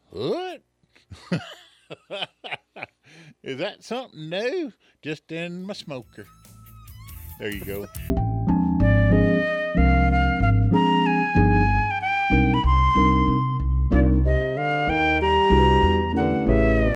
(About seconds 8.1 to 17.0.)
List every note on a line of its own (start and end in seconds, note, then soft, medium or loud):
8.16 8.41 A1 medium
8.16 8.47 G5 medium
8.47 8.73 D#2 medium
8.47 9.09 F3 medium
8.47 9.10 G#3 medium
8.47 9.11 C4 medium
8.47 9.11 D4 medium
8.47 9.40 G#5 medium
8.47 8.78 A5 medium
8.80 9.21 G#1 medium
8.80 9.14 D5 medium
9.10 9.37 F3 medium
9.10 9.37 G#3 medium
9.10 9.38 C4 medium
9.10 9.38 D4 medium
9.10 9.38 G#4 medium
9.10 9.79 D#5 medium
9.75 10.26 C2 medium
9.75 10.67 F3 medium
9.75 10.67 G#3 soft
9.75 10.68 C4 medium
9.75 10.68 D4 medium
9.75 10.68 A#4 medium
9.75 10.09 F5 medium
10.11 10.39 F5 medium
10.40 10.65 G#1 medium
10.40 10.49 F5 medium
10.71 11.20 F3 medium
10.71 11.21 G#3 medium
10.71 11.21 C4 medium
10.71 11.21 D4 medium
10.71 11.21 G#4 medium
10.71 11.08 A#5 medium
11.06 11.92 G#5 medium
11.35 11.77 G1 loud
11.35 11.61 F3 medium
11.35 11.61 B3 medium
11.35 11.61 D4 medium
11.35 11.62 D#4 medium
11.35 11.62 G#4 medium
11.90 12.01 G5 medium
12.01 12.56 G5 loud
12.30 12.56 B1 medium
12.30 12.56 G3 medium
12.30 12.57 C4 medium
12.30 12.57 D4 medium
12.30 12.57 D#4 medium
12.30 12.57 A#4 medium
12.54 12.64 B5 medium
12.64 12.89 C2 medium
12.64 13.57 C6 loud
12.95 13.20 C2 medium
12.95 13.36 G3 medium
12.95 13.36 C4 medium
12.95 13.36 D4 medium
12.95 13.37 D#4 medium
12.95 13.37 A#4 medium
13.28 13.52 C3 medium
13.59 13.84 C2 medium
13.91 14.33 C2 loud
13.91 14.06 A#2 medium
13.91 14.16 G3 medium
13.91 14.16 C4 medium
13.91 14.17 D4 medium
13.91 14.17 D#4 medium
13.91 14.18 A#4 medium
13.91 14.00 D5 medium
14.24 14.58 C3 medium
14.24 14.58 D#5 medium
14.56 14.91 D3 medium
14.56 14.91 F5 medium
14.87 15.37 D#2 medium
14.87 15.20 D#3 medium
14.87 15.20 G5 medium
15.22 16.12 G3 medium
15.22 16.12 A#5 loud
15.50 15.75 C2 medium
15.50 15.99 G3 medium
15.50 16.00 D4 medium
15.50 16.00 E4 medium
15.50 16.00 F#4 medium
15.50 15.60 G#4 medium
15.59 16.04 B4 medium
15.83 16.33 E2 medium
16.13 16.45 A3 medium
16.13 16.45 C#4 medium
16.13 16.46 E4 medium
16.13 16.47 G4 medium
16.13 16.24 A#4 medium
16.13 16.46 F#5 medium
16.18 16.46 D3 medium
16.22 16.47 B4 medium
16.46 16.88 A1 medium
16.46 16.95 C#3 medium
16.46 16.87 A3 medium
16.46 16.87 C#4 medium
16.46 16.87 E4 medium
16.46 16.88 G4 medium
16.46 16.88 B4 medium
16.46 16.95 E5 medium